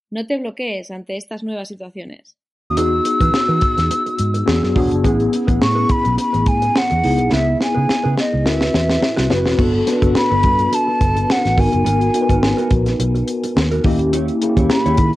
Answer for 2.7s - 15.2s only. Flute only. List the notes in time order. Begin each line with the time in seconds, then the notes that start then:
2.77 E6
5.63 C#6
5.91 B5
6.20 B5
6.48 G#5
6.78 F#5
7.34 E5
7.63 G#5
8.19 D#5
8.48 E5
10.17 B5
10.75 A5
11.32 F#5
11.60 G#5
14.71 B5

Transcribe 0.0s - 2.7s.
No te bloquees ante estas nuevas situaciones.